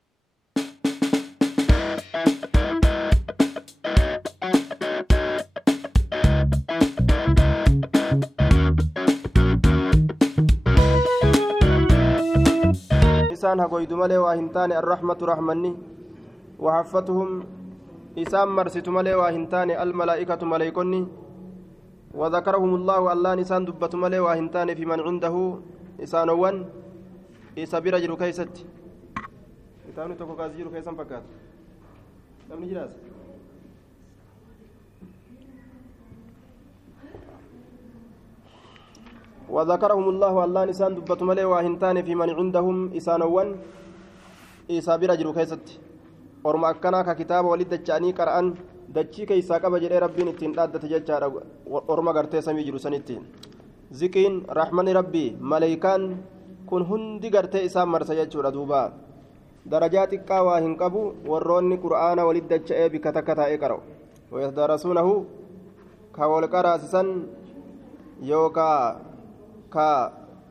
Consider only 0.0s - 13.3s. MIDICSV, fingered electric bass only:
0, 0, Header, 1, 3, 480
1, 0, Start_track
1, 0, Tempo, 566572
1, 1438, Time_signature, 4, 2, 24, 8
1, 11270, End_track
2, 0, Start_track
2, 0, Title_t, "Fingered electric bass"
2, 0, Program_c, 0, 33
2, 5288, Note_on_c, 0, 37, 87
2, 5570, Note_off_c, 0, 37, 0
2, 5924, Note_on_c, 0, 35, 71
2, 5990, Note_off_c, 0, 35, 0
2, 6162, Note_on_c, 0, 37, 74
2, 6229, Note_off_c, 0, 37, 0
2, 6250, Note_on_c, 0, 37, 99
2, 6355, Note_off_c, 0, 37, 0
2, 6497, Note_on_c, 0, 49, 72
2, 6599, Note_off_c, 0, 49, 0
2, 6874, Note_on_c, 0, 49, 82
2, 6944, Note_off_c, 0, 49, 0
2, 7117, Note_on_c, 0, 37, 81
2, 7185, Note_off_c, 0, 37, 0
2, 7210, Note_on_c, 0, 39, 89
2, 7492, Note_off_c, 0, 39, 0
2, 7928, Note_on_c, 0, 34, 86
2, 8104, Note_off_c, 0, 34, 0
2, 8168, Note_on_c, 0, 39, 91
2, 8273, Note_off_c, 0, 39, 0
2, 8413, Note_on_c, 0, 51, 67
2, 8516, Note_off_c, 0, 51, 0
2, 8792, Note_on_c, 0, 51, 92
2, 8861, Note_off_c, 0, 51, 0
2, 9033, Note_on_c, 0, 35, 80
2, 9101, Note_off_c, 0, 35, 0
2, 9128, Note_on_c, 0, 37, 97
2, 9302, Note_off_c, 0, 37, 0
2, 9511, Note_on_c, 0, 37, 83
2, 9579, Note_off_c, 0, 37, 0
2, 9842, Note_on_c, 0, 37, 94
2, 10017, Note_off_c, 0, 37, 0
2, 10080, Note_on_c, 0, 35, 98
2, 10255, Note_off_c, 0, 35, 0
2, 10466, Note_on_c, 0, 37, 76
2, 10534, Note_off_c, 0, 37, 0
2, 10706, Note_on_c, 0, 42, 86
2, 10774, Note_off_c, 0, 42, 0
2, 10942, Note_on_c, 0, 37, 89
2, 11010, Note_off_c, 0, 37, 0
2, 11034, Note_on_c, 0, 39, 92
2, 11209, Note_off_c, 0, 39, 0
2, 11270, End_track
3, 0, Start_track
3, 0, Title_t, "Muted fingered electric bass strokes"
3, 5781, Note_on_c, 9, 29, 45
3, 5866, Note_off_c, 9, 29, 0
3, 7839, Note_on_c, 9, 29, 43
3, 7924, Note_off_c, 9, 29, 0
3, 11270, End_track
0, 0, End_of_file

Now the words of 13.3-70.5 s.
إسان هقويد ملي واهنتان الرحمة رحمني وحفتهم إسان مرست ملي واهنتان الملائكة ملائكني وذكرهم الله الله نسان دبة ملي واهنتان في من عنده إسان ون إسا برجل كيست. إتانو تكو كازيرو كيسان فكات. لم نجلاس وذكرهم الله الله نسان دبت ملي واهنتان في من عندهم إسانوان إيسا برجل كيست orma akkanaa ka kitaaba walit dacha'anii qara'an dachii keeysaa qaba jedhee rabbiin ittiin dhaaddate jechaadha orma gartee samii jiru sanitti ziqiin raxmani rabbii maleeykaan kun hundi gartee isaan marsa jechuudha duuba darajaa xiqqaa waa hin qabu warroonni qur'aana walit dacha'ee bikka takka taa'ee qara'u wayatadarasuunahu ka wal qaraasisan yookaa ka